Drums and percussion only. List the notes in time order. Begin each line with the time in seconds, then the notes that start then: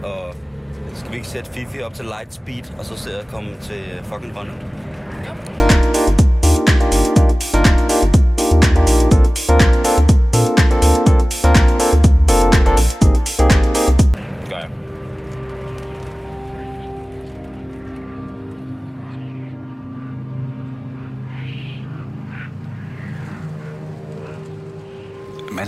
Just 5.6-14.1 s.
5.70 kick, snare, clap, closed hi-hat, shaker
5.83 closed hi-hat
5.94 open hi-hat, shaker
6.07 closed hi-hat
6.19 kick, closed hi-hat, shaker
6.43 open hi-hat, shaker
6.56 closed hi-hat
6.67 kick, snare, clap, closed hi-hat, open hi-hat
6.81 closed hi-hat
6.92 open hi-hat, shaker
7.05 closed hi-hat
7.16 kick, closed hi-hat, shaker
7.29 closed hi-hat
7.41 open hi-hat, shaker
7.54 snare, closed hi-hat
7.65 kick, snare, clap, closed hi-hat, shaker
7.78 closed hi-hat
7.89 open hi-hat, shaker
8.02 closed hi-hat
8.14 kick, closed hi-hat, shaker
8.38 open hi-hat, shaker
8.51 closed hi-hat
8.63 kick, snare, clap, closed hi-hat, shaker
8.76 closed hi-hat
8.87 open hi-hat, shaker
9.00 closed hi-hat
9.11 kick, closed hi-hat, shaker
9.25 closed hi-hat
9.36 open hi-hat, shaker
9.49 closed hi-hat
9.60 kick, snare, clap, closed hi-hat, shaker
9.73 closed hi-hat
9.85 open hi-hat, shaker
9.98 closed hi-hat
10.09 kick, closed hi-hat, shaker
10.33 open hi-hat, shaker
10.46 closed hi-hat
10.58 kick, snare, clap, closed hi-hat, open hi-hat
10.71 closed hi-hat
10.82 open hi-hat, shaker
10.95 closed hi-hat
11.07 kick, closed hi-hat, shaker
11.20 closed hi-hat
11.31 open hi-hat, shaker
11.44 snare, closed hi-hat
11.55 kick, snare, clap, closed hi-hat, shaker
11.68 closed hi-hat
11.80 open hi-hat, shaker
11.93 closed hi-hat
12.04 kick, closed hi-hat, shaker
12.28 open hi-hat, shaker
12.42 closed hi-hat
12.53 kick, snare, clap, closed hi-hat, shaker
12.66 closed hi-hat
12.77 open hi-hat, shaker
12.90 closed hi-hat
13.02 kick, closed hi-hat, shaker
13.15 closed hi-hat
13.26 open hi-hat, shaker
13.39 closed hi-hat
13.50 kick, snare, clap, closed hi-hat, shaker
13.64 closed hi-hat
13.75 open hi-hat, shaker
13.88 closed hi-hat
13.99 kick, closed hi-hat, shaker